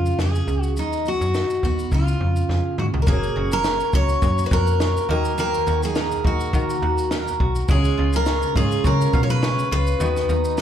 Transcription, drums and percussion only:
0.06 shaker soft
0.19 snare loud
0.19 shaker medium
0.35 shaker soft
0.48 shaker soft
0.63 shaker soft
0.77 shaker medium
0.93 shaker soft
1.06 shaker soft
1.22 shaker soft
1.34 snare medium
1.34 shaker medium
1.50 shaker soft
1.63 kick medium
1.63 shaker soft
1.79 shaker soft
1.92 kick medium
1.92 shaker medium
2.08 shaker soft
2.36 shaker soft
2.50 snare soft
2.78 mid tom medium
2.94 floor tom medium
3.07 kick loud
3.07 shaker medium
3.23 shaker soft
3.52 shaker medium
3.64 snare loud
3.64 shaker medium
3.80 shaker soft
3.93 kick medium
3.93 shaker medium
4.09 shaker medium
4.22 kick medium
4.22 shaker medium
4.38 shaker medium
4.51 kick medium
4.51 shaker soft
4.67 shaker soft
4.80 snare loud
4.80 shaker medium
4.97 shaker soft
5.25 shaker soft
5.38 shaker medium
5.54 shaker soft
5.67 shaker soft
5.83 shaker medium
5.95 snare loud
5.95 shaker medium
6.11 shaker soft
6.25 kick medium
6.40 shaker medium
6.53 kick medium
6.53 shaker medium
6.70 shaker medium
6.98 shaker soft
7.11 snare loud
7.11 shaker medium
7.28 shaker medium
7.40 kick medium
7.55 shaker soft
7.68 kick loud
7.68 shaker medium
7.84 shaker soft
8.13 shaker medium
8.26 snare loud
8.26 shaker medium
8.42 shaker soft
8.56 kick medium
8.56 shaker medium
8.72 shaker medium
8.84 kick medium
8.84 shaker medium
9.01 shaker medium
9.13 kick medium
9.13 shaker soft
9.29 shaker soft
9.43 snare loud
9.43 shaker medium
9.59 shaker medium
9.87 shaker medium
10.00 shaker medium
10.16 snare soft
10.16 shaker medium
10.29 shaker soft
10.45 shaker medium
10.58 snare loud
10.58 shaker medium

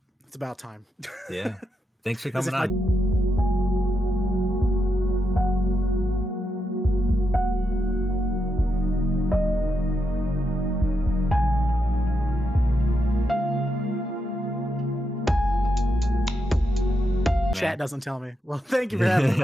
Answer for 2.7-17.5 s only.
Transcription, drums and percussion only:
15.27 kick loud
15.27 closed hi-hat medium
15.77 closed hi-hat medium
16.02 closed hi-hat medium
16.27 finger snap loud
16.27 closed hi-hat medium
16.51 kick medium
16.51 closed hi-hat medium
16.76 closed hi-hat medium
17.26 kick loud
17.26 closed hi-hat medium

